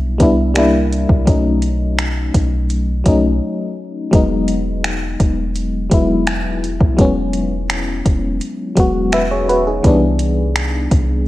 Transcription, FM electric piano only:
0.00 0.18 G3 medium
0.00 0.20 B3 medium
0.00 0.21 D4 medium
0.00 0.22 E4 medium
0.18 0.53 G3 medium
0.18 0.56 B3 medium
0.18 0.56 D4 medium
0.22 0.57 E4 medium
0.54 1.12 G3 medium
0.54 1.13 A#3 medium
0.54 1.13 D4 medium
0.58 1.14 E4 medium
1.26 2.29 F#3 medium
1.26 2.29 A3 medium
1.26 2.30 C#4 medium
1.30 2.31 D#4 medium
3.04 3.82 F#3 medium
3.04 3.82 A3 medium
3.04 3.83 C#4 medium
3.08 3.84 D#4 medium
4.11 5.14 F#3 medium
4.11 5.15 G#3 medium
4.11 5.16 B3 medium
4.15 5.16 D#4 medium
5.90 6.67 F#3 medium
5.90 6.68 G#3 medium
5.90 6.69 B3 medium
5.94 6.69 E4 medium
6.97 8.00 F#3 medium
6.97 8.01 G#3 medium
6.97 8.01 B3 medium
7.01 8.02 C#4 medium
8.75 9.53 F#3 medium
8.75 9.54 G#3 medium
8.75 9.54 B3 medium
8.80 9.14 F#4 medium
9.13 9.30 B4 medium
9.13 9.30 E5 medium
9.31 9.48 G#4 medium
9.31 9.48 C#5 medium
9.49 9.66 F#4 medium
9.49 9.66 B4 medium
9.67 10.01 D#4 medium
9.67 10.01 G#4 medium
9.83 10.86 E3 medium
9.83 10.87 G3 medium
9.83 10.87 B3 medium
9.87 10.88 D4 medium

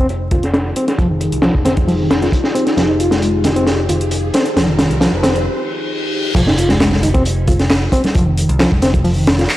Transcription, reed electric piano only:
0.32 0.43 F4 medium
0.76 0.84 C4 medium
0.98 1.07 F3 medium
1.10 1.42 D#3 medium
1.43 1.54 F3 loud
1.65 1.74 C4 loud
1.88 1.96 F3 medium
2.00 2.21 D#3 medium
2.22 2.27 F4 medium
2.55 2.63 C4 loud
2.77 2.82 F3 loud
2.88 2.99 D#4 medium
3.00 3.11 F4 medium
3.11 3.43 G#3 medium
3.44 3.50 D#4 medium
3.56 3.64 C4 loud
3.89 4.01 F4 medium
4.34 4.42 C4 loud
4.56 4.65 F3 medium
4.68 5.00 D#3 medium
5.00 5.12 F3 loud
5.23 5.32 C4 loud
6.36 6.41 F3 loud
6.47 6.57 D#4 medium
6.58 6.69 F4 medium
6.70 7.02 G#3 medium
7.03 7.08 D#4 medium
7.14 7.22 C4 loud
7.48 7.59 F4 medium
7.92 8.01 C4 loud
8.15 8.23 F3 medium
8.27 8.59 D#3 medium
8.59 8.71 F3 loud
8.82 8.90 C4 loud
9.05 9.13 F3 medium
9.16 9.37 D#3 medium
9.38 9.43 F4 medium

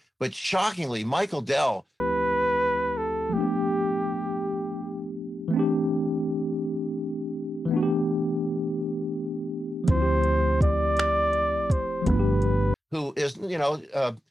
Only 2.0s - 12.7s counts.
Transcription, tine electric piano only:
2.00 3.27 D2 soft
2.00 3.29 F3 soft
2.00 3.29 A3 soft
2.00 3.31 C4 soft
2.00 3.32 E4 soft
2.00 3.33 G4 medium
3.30 5.46 F3 soft
3.30 5.47 A3 soft
3.35 3.41 A#3 soft
3.35 5.50 D4 soft
3.41 5.52 B3 soft
3.41 5.51 G4 medium
5.48 7.64 E3 medium
5.48 7.65 A3 medium
5.54 7.67 C4 medium
5.54 7.68 D4 medium
5.59 7.70 G4 medium
7.65 9.82 E3 medium
7.65 9.83 A3 medium
7.71 9.85 B3 medium
7.71 9.86 D4 medium
7.76 7.80 F#4 medium
7.83 9.90 G4 medium
9.84 12.00 F3 medium
9.84 12.02 A3 soft
9.89 12.03 C4 soft
9.89 12.04 E4 soft
9.95 9.98 F4 soft
10.02 12.09 G4 medium
12.02 12.74 F3 medium
12.02 12.74 A3 soft
12.07 12.74 B3 soft
12.07 12.74 D4 soft
12.13 12.16 F4 soft
12.19 12.74 G4 medium

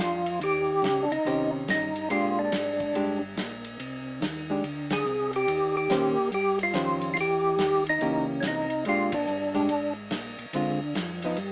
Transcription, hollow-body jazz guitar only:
0.00 0.22 D4 soft
0.00 0.22 G4 medium
1.26 1.90 D#3 soft
1.26 1.90 C#4 soft
1.26 1.91 G4 soft
1.26 1.91 C5 soft
2.10 2.74 G#3 soft
2.10 2.75 D4 soft
2.10 2.75 G4 soft
2.95 3.20 G#3 soft
2.95 3.20 D4 medium
2.95 3.20 G4 medium
4.50 4.63 G#3 soft
4.50 4.63 D4 soft
4.50 4.63 G4 soft
5.90 6.15 D#3 medium
5.90 6.15 C#4 medium
5.90 6.15 G4 medium
5.90 6.16 C5 medium
6.74 7.16 D#3 soft
6.74 7.17 C#4 soft
6.74 7.17 G4 soft
6.74 7.17 C5 medium
8.01 8.65 E3 medium
8.01 8.65 A#3 medium
8.01 8.66 C#4 soft
8.01 8.66 G4 medium
8.86 9.10 G#3 medium
8.86 9.11 D4 soft
8.86 9.11 G4 medium
9.54 9.68 G#3 medium
9.54 9.68 D4 medium
9.54 9.68 G4 medium
10.54 10.78 D3 medium
10.54 10.79 G#3 soft
10.54 10.79 C4 medium
10.54 10.79 F4 medium
11.24 11.37 F3 soft
11.24 11.37 B3 medium
11.24 11.37 D#4 medium

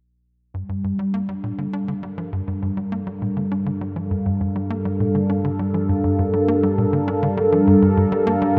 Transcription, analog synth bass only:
0.54 0.63 G2 medium
0.69 0.83 G2 medium
0.84 0.93 G2 medium
0.99 1.13 G3 medium
1.14 1.23 A#3 medium
1.29 1.34 G3 medium
1.44 1.53 A#2 medium
1.58 1.67 D3 medium
1.73 1.87 D4 medium
1.88 1.94 D3 medium
2.03 2.12 G3 medium
2.18 2.31 F3 medium
2.33 2.42 G2 medium
2.48 2.61 G2 medium
2.62 2.71 G2 medium
2.77 2.91 G3 medium
2.92 3.01 A#3 medium
3.07 3.12 G3 medium
3.22 3.31 A#2 medium
3.37 3.46 D3 medium
3.52 3.65 D4 medium
3.66 3.72 D3 medium
3.81 3.90 G3 medium
3.96 4.10 F3 medium
4.11 4.20 G2 medium
4.26 4.39 G2 medium
4.41 4.50 G2 medium
4.56 4.69 G3 medium
4.70 4.79 A#3 loud
4.85 4.91 G3 medium
5.00 5.09 A#2 medium
5.15 5.24 D3 medium
5.30 5.43 D4 medium
5.45 5.50 D3 loud
5.59 5.68 G3 medium
5.74 5.88 F3 medium
5.89 5.98 G2 medium
6.04 6.17 G2 medium
6.19 6.28 G2 medium
6.34 6.47 G3 medium
6.48 6.57 A#3 medium
6.63 6.69 G3 medium
6.78 6.87 A#2 medium
6.93 7.02 D3 medium
7.08 7.21 D4 medium
7.23 7.28 D3 medium
7.37 7.47 G3 medium
7.52 7.66 F3 medium
7.67 7.76 G2 medium
7.82 7.96 G2 medium
7.97 8.06 G2 medium
8.12 8.25 G3 medium
8.27 8.36 A#3 medium
8.42 8.47 G3 medium

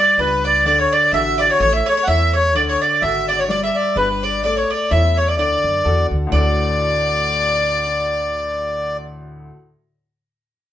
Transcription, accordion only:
0.00 0.20 D5 loud
0.20 0.46 B4 loud
0.46 0.66 D5 loud
0.67 0.79 D5 loud
0.80 0.93 C#5 loud
0.93 1.12 D5 loud
1.14 1.40 E5 loud
1.41 1.51 D5 loud
1.51 1.60 C#5 loud
1.61 1.73 C#5 loud
1.76 1.88 E5 medium
1.88 2.04 C#5 loud
2.03 2.08 F#5 medium
2.10 2.35 E5 loud
2.36 2.54 C#5 loud
2.56 2.62 D5 loud
2.69 2.80 C#5 medium
2.81 3.03 D5 medium
3.02 3.26 E5 loud
3.28 3.39 D5 loud
3.39 3.44 C#5 medium
3.49 3.61 D5 loud
3.63 3.76 E5 medium
3.75 3.97 D5 loud
3.97 4.09 B4 loud
4.23 4.43 D5 medium
4.45 4.56 D5 loud
4.57 4.70 C#5 medium
4.70 4.92 D5 loud
4.91 5.18 E5 loud
5.17 5.28 C#5 loud
5.28 5.35 D5 medium
5.37 6.07 D5 loud
6.33 8.97 D5 loud

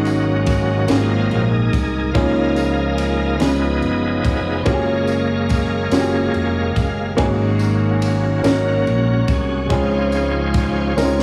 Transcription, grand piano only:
0.00 0.86 G#2 medium
0.00 0.43 G#3 medium
0.00 0.43 C#4 medium
0.00 0.43 D#4 medium
0.00 0.44 F#4 medium
0.00 0.44 G#4 medium
0.88 2.11 G#2 medium
0.88 1.68 A#3 medium
0.88 1.68 C4 medium
0.88 1.69 F4 medium
0.88 1.69 F#4 medium
0.88 1.69 G#4 medium
2.15 3.37 C#3 medium
2.15 2.94 A#3 medium
2.15 2.94 C#4 medium
2.15 2.94 D#4 medium
2.15 2.95 F4 medium
2.15 2.95 G#4 medium
3.39 4.62 C#3 medium
3.39 4.19 G#3 medium
3.39 4.20 B3 medium
3.39 4.20 C#4 medium
3.39 4.20 F4 medium
3.39 4.20 G#4 medium
4.65 5.45 A#3 medium
4.65 5.45 C#4 medium
4.65 5.46 F4 medium
4.65 5.46 F#4 medium
4.65 4.73 G4 medium
4.73 5.49 G#4 medium
5.92 6.71 A#3 medium
5.92 6.72 C#4 medium
5.92 6.72 F4 medium
5.92 6.72 F#4 medium
5.92 5.99 G4 medium
6.00 6.76 G#4 medium
7.17 8.39 G#2 medium
7.17 7.97 A#3 loud
7.17 7.97 C#4 medium
7.17 7.97 D#4 medium
7.17 7.97 F#4 medium
7.17 7.97 G#4 loud
8.43 9.23 A#3 medium
8.43 9.23 C#4 medium
8.43 9.24 D#4 medium
8.43 9.24 F#4 medium
8.43 9.24 A#4 medium
9.69 10.92 C#3 medium
9.69 10.49 G#3 medium
9.69 10.49 C4 medium
9.69 10.50 C#4 medium
9.69 10.50 F4 medium
9.69 10.50 G#4 loud
10.96 11.23 G#3 medium
10.96 11.23 C4 medium
10.96 11.23 C#4 medium
10.96 11.03 D#4 medium
10.96 11.23 A#4 medium
11.04 11.23 F4 medium

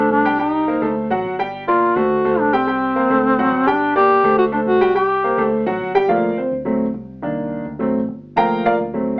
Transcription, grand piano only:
0.00 0.20 A3 medium
0.00 0.20 A4 medium
0.00 0.20 C5 medium
0.25 0.36 G3 medium
0.25 0.37 G4 medium
0.25 0.37 G5 medium
0.39 0.62 G3 medium
0.39 0.63 G4 medium
0.39 0.63 G5 medium
0.68 0.79 A#3 medium
0.68 0.79 A#4 medium
0.68 0.80 C5 medium
0.82 1.05 A3 medium
0.82 1.05 A4 medium
0.82 1.05 C5 medium
1.10 1.34 F#3 medium
1.10 1.34 F#4 medium
1.10 1.34 F#5 medium
1.39 1.62 G3 medium
1.39 1.62 G4 medium
1.39 1.63 G5 medium
1.68 1.91 A#3 medium
1.68 1.91 A#4 medium
1.68 1.91 D5 medium
1.96 2.19 A3 medium
1.96 2.19 A4 medium
1.96 2.20 C5 medium
2.25 2.48 A3 medium
2.25 2.48 A4 medium
2.25 2.48 C5 medium
2.53 2.64 G3 medium
2.53 2.65 G4 medium
2.53 2.65 G5 medium
2.67 2.90 G3 medium
2.67 2.91 G4 medium
2.67 2.91 G5 medium
2.96 3.07 A#3 medium
2.96 3.07 A#4 medium
2.96 3.07 C5 medium
3.10 3.33 A3 medium
3.10 3.34 A4 medium
3.10 3.34 C5 medium
3.39 3.62 F#3 medium
3.39 3.62 F#4 medium
3.39 3.62 F#5 medium
3.67 3.90 G3 medium
3.67 3.90 G4 medium
3.67 3.90 G5 medium
3.95 4.19 A#3 medium
3.95 4.19 A#4 medium
3.95 4.19 D5 medium
4.24 4.47 A3 medium
4.24 4.47 A4 medium
4.24 4.47 C5 medium
4.52 4.75 A3 medium
4.52 4.75 A4 medium
4.52 4.76 C5 medium
4.81 4.92 G3 medium
4.81 4.92 G4 medium
4.81 4.93 G5 medium
4.95 5.18 G3 medium
4.95 5.18 G4 medium
4.95 5.19 G5 medium
5.24 5.35 A#3 medium
5.24 5.35 A#4 medium
5.24 5.35 C5 medium
5.38 5.61 A3 medium
5.38 5.61 A4 medium
5.38 5.61 C5 medium
5.66 5.89 F#3 medium
5.66 5.90 F#4 medium
5.66 5.90 F#5 medium
5.95 6.06 G3 medium
5.95 6.06 G4 medium
5.95 6.06 G5 medium
6.08 6.27 F3 medium
6.08 6.28 A3 soft
6.08 6.28 A#3 medium
6.08 6.35 F4 medium
6.08 6.35 A#4 medium
6.08 6.35 D5 medium
6.08 6.35 F5 medium
6.38 6.51 C4 soft
6.38 6.51 C5 medium
6.65 6.84 F#3 medium
6.65 6.85 A3 medium
6.65 6.85 C4 medium
7.22 7.63 D#3 medium
7.22 7.63 A#3 soft
7.22 7.63 D4 medium
7.79 7.98 F#3 medium
7.79 7.99 A3 medium
7.79 7.99 C4 medium
8.36 8.77 F3 medium
8.36 8.77 A3 soft
8.36 8.78 A#3 medium
8.36 8.63 A#4 medium
8.36 8.63 F5 medium
8.36 8.63 G5 medium
8.36 8.63 A#5 medium
8.65 8.74 F4 medium
8.65 8.74 A#4 medium
8.65 8.74 D5 medium
8.65 8.74 F5 medium
8.94 9.20 F#3 medium
8.94 9.20 A3 medium
8.94 9.20 C4 medium

